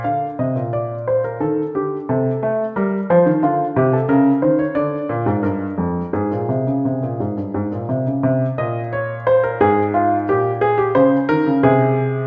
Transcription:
<<
  \new Staff \with { instrumentName = "Grand piano" } { \time 3/4 \key bes \mixolydian \tempo 4 = 88 f''8 ees''8 d''8 c''16 bes'16 a'8 g'8 | a'4 bes'8 c''8 f'8 g'16 a'16 | \key bes \dorian bes'8 c''16 des''16 d''4 bes'4 | aes'2~ aes'8 r8 |
r8 ees''8 des''8 c''16 bes'16 aes'8 f'8 | g'8 aes'16 g'16 c''8 bes'8 aes'4 | }
  \new Staff \with { instrumentName = "Grand piano" } { \clef bass \time 3/4 \key bes \mixolydian d8 c16 bes,4~ bes,16 ees8 d8 | c8 a8 g8 f16 ees16 d8 c8 | \key bes \dorian des8 ees8 d8 bes,16 aes,16 g,8 f,8 | aes,16 bes,16 c16 des16 c16 bes,16 aes,16 g,16 aes,16 bes,16 c16 des16 |
c8 bes,4. aes,4 | bes,4 des8 ees16 des16 c4 | }
>>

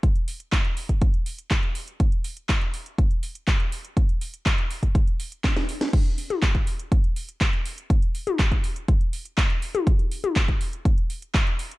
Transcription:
\new DrumStaff \with { instrumentName = "Drums" } \drummode { \time 4/4 \tempo 4 = 122 <hh bd>16 hh16 hho16 hh16 <hc hh bd>16 hh16 hho16 <hh bd>16 <hh bd>16 hh16 hho16 hh16 <hc hh bd>16 hh16 hho16 hh16 | <hh bd>16 hh16 hho16 hh16 <hc hh bd>16 hh16 hho16 hh16 <hh bd>16 hh16 hho16 hh16 <hc hh bd>16 hh16 hho16 hh16 | <hh bd>16 hh16 hho16 hh16 <hc hh bd>16 hh16 hho16 <hh bd>16 <hh bd>16 hh16 hho16 hh16 <hc hh bd sn>16 <hh sn>16 hho16 <hh sn>16 | <cymc hh bd>16 hh16 hho16 <hh tommh>16 <hc hh bd>16 <hh bd>16 hho16 hh16 <hh bd>16 hh16 hho16 hh16 <hc hh bd>16 hh16 hho16 hh16 |
<hh bd>16 hh16 hho16 <hh tommh>16 <hc hh bd>16 <hh bd>16 hho16 hh16 <hh bd>16 hh16 hho16 hh16 <hc hh bd>16 hh16 hho16 <hh tommh>16 | <hh bd>16 hh16 hho16 <hh tommh>16 <hc hh bd>16 <hh bd>16 hho16 hh16 <hh bd>16 hh16 hho16 hh16 <hc hh bd>16 hh16 hho16 hh16 | }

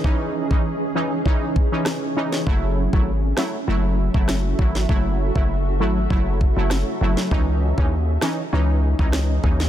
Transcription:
<<
  \new Staff \with { instrumentName = "Ambient pad" } { \time 4/4 \key cis \minor \tempo 4 = 99 << { <e gis' cis''>1 | <fis' a' e''>1~ | <fis' a' e''>1 | <dis' gis' dis''>1 | } \\ { cis'1~ | cis'1~ | cis'1 | cis'1 | } >> }
  \new Staff \with { instrumentName = "Synth stab" } { \time 4/4 \key cis \minor <e cis' dis'>8. <e cis' dis'>16 r8 <e cis' dis'>16 r16 <e cis' dis'>8. <e cis' dis'>8. <e cis' dis'>8 | <fis a e'>8. <fis a e'>16 r8 <fis a e'>16 r16 <fis a e'>8. <fis a e'>8. <fis a e'>8 | <fis a e'>8. <fis a e'>16 r8 <fis a e'>16 r16 <fis a e'>8. <fis a e'>8. <fis a e'>8 | <e cis' dis'>8. <e cis' dis'>16 r8 <e cis' dis'>16 r16 <e cis' dis'>8. <e cis' dis'>8. <e cis' dis'>8 | }
  \new Staff \with { instrumentName = "808-style bass" } { \clef bass \time 4/4 \key cis \minor r1 | fis,,8. gis,,8. r8 fis,,8. fis,,8. gis,,8 | fis,,8. fis,,8. gis,,8 fis,,8. fis,,8 r16 fis,,16 r16 | cis,8. dis,8. r8 cis,8. cis,8. dis,8 | }
  \new DrumStaff \with { instrumentName = "Drums" } \drummode { \time 4/4 bd8. bd16 r4 bd8 bd8 <ss sn>8. sn16 | bd8. bd16 r8 <ss sn>8 r8. bd16 <ss sn>8 bd16 sn16 | bd8. bd16 r4 bd8 bd8 <ss sn>8. sn16 | bd8. bd16 r8 <ss sn>8 r8. bd16 <ss sn>8 bd16 sn16 | }
>>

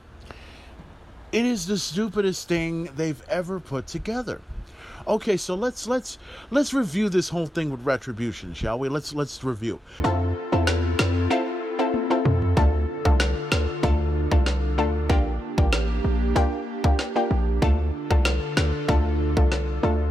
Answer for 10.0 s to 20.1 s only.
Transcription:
<<
  \new Staff \with { instrumentName = "Synth pluck" } { \time 4/4 \key d \minor \tempo 4 = 95 <c' e' f' a'>16 r8 <c' e' f' a'>16 r4 <c' e' f' a'>16 r8 <c' e' f' a'>16 r16 <c' e' f' a'>16 r8 | <a d' f' a'>16 r8 <a d' f' a'>16 r4 <a d' f' a'>16 r8 <a d' f' a'>16 r8 <a d' f' a'>16 r16 | <bes d' f' g'>16 r8 <bes d' f' g'>16 r4 <bes d' f' g'>16 r8 <bes d' f' g'>16 r16 <bes d' f' g'>16 r8 | <a d' f' a'>16 r8 <a d' f' a'>16 r4 <a d' f' a'>16 r8 <a d' f' a'>16 r8 <a d' f' a'>16 r16 | }
  \new Staff \with { instrumentName = "Analog synth pad" } { \time 4/4 \key d \minor << { a'1~ | a'1 | g'1 | a'1 | } \\ { <c' e' f'>1 | <d d' f'>1 | bes1 | <d d' f'>1 | } >> }
  \new Staff \with { instrumentName = "808-style bass" } { \clef bass \time 4/4 \key d \minor f,8 r16 e,8. f,8 r4. f,8 | d,8 r16 c,8 r16 d,16 r16 d,8. c,8. d,8 | bes,,8 r16 a,,8. bes,,8 r4. bes,,8 | d,8 r16 c,8 r16 d,16 r16 d,8. c,8. d,8 | }
  \new DrumStaff \with { instrumentName = "Drums" } \drummode { \time 4/4 r4 sn8 sn8 r4 tommh8 toml16 tomfh16 | bd8. bd16 sn8 sn8 bd8. bd16 sn4 | bd8. bd16 sn4 bd8. bd16 sn4 | bd8. bd16 sn8 sn8 bd8. bd16 sn4 | }
>>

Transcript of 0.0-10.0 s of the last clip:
It is the stupidest thing they've ever put together. Okay, so let's let's let's review this whole thing with retribution, shall we? Let's let's review.